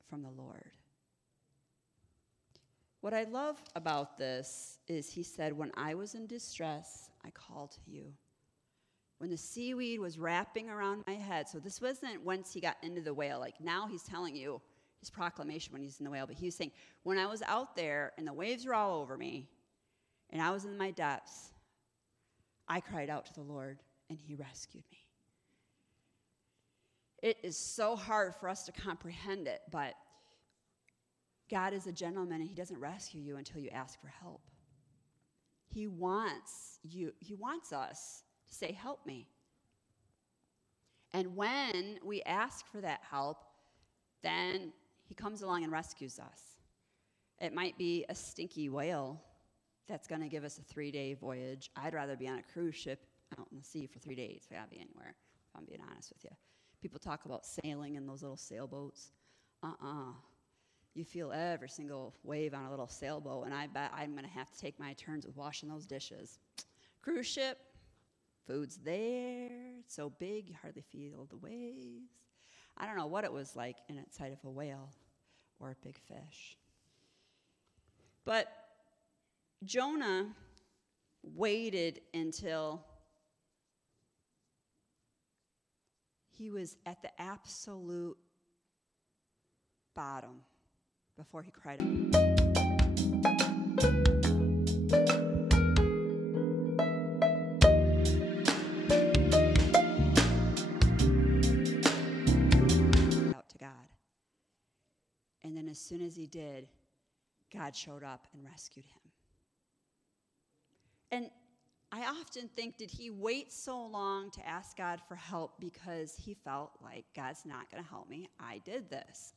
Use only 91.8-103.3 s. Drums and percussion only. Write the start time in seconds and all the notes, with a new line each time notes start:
92.13 closed hi-hat
92.37 kick, closed hi-hat
92.55 closed hi-hat
92.79 kick, cross-stick
92.97 closed hi-hat
93.23 closed hi-hat
93.39 cross-stick, closed hi-hat
93.80 cross-stick, closed hi-hat
94.06 kick
94.23 closed hi-hat
94.67 closed hi-hat
94.89 cross-stick, closed hi-hat
95.07 cross-stick, closed hi-hat
95.51 kick, closed hi-hat
95.76 kick
97.61 kick, closed hi-hat
98.05 closed hi-hat
98.45 snare, clap, closed hi-hat
98.90 snare, closed hi-hat
99.15 kick
99.32 closed hi-hat
99.56 kick, snare
99.74 closed hi-hat
100.16 snare, clap, closed hi-hat
100.57 closed hi-hat
100.82 kick, closed hi-hat
100.99 closed hi-hat
101.43 closed hi-hat
101.65 closed hi-hat
101.83 snare, clap, closed hi-hat
102.27 closed hi-hat
102.51 kick, closed hi-hat
102.69 closed hi-hat
102.93 kick, snare
103.11 closed hi-hat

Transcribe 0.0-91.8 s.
from the Lord. What I love about this is he said, When I was in distress, I called to you when the seaweed was wrapping around my head. So this wasn't once he got into the whale. Like now he's telling you his proclamation when he's in the whale, but he was saying, when I was out there and the waves were all over me and I was in my depths, I cried out to the Lord and he rescued me. It is so hard for us to comprehend it, but God is a gentleman and he doesn't rescue you until you ask for help. He wants you, he wants us to say, Help me. And when we ask for that help, then he comes along and rescues us. It might be a stinky whale that's going to give us a three day voyage. I'd rather be on a cruise ship out in the sea for three days if I be anywhere, if I'm being honest with you. People talk about sailing in those little sailboats. Uh uh-uh. uh You feel every single wave on a little sailboat, and I bet I'm going to have to take my turns with washing those dishes. Cruise ship, Food's there, it's so big you hardly feel the waves. I don't know what it was like in inside of a whale or a big fish. But Jonah waited until he was at the absolute bottom before he cried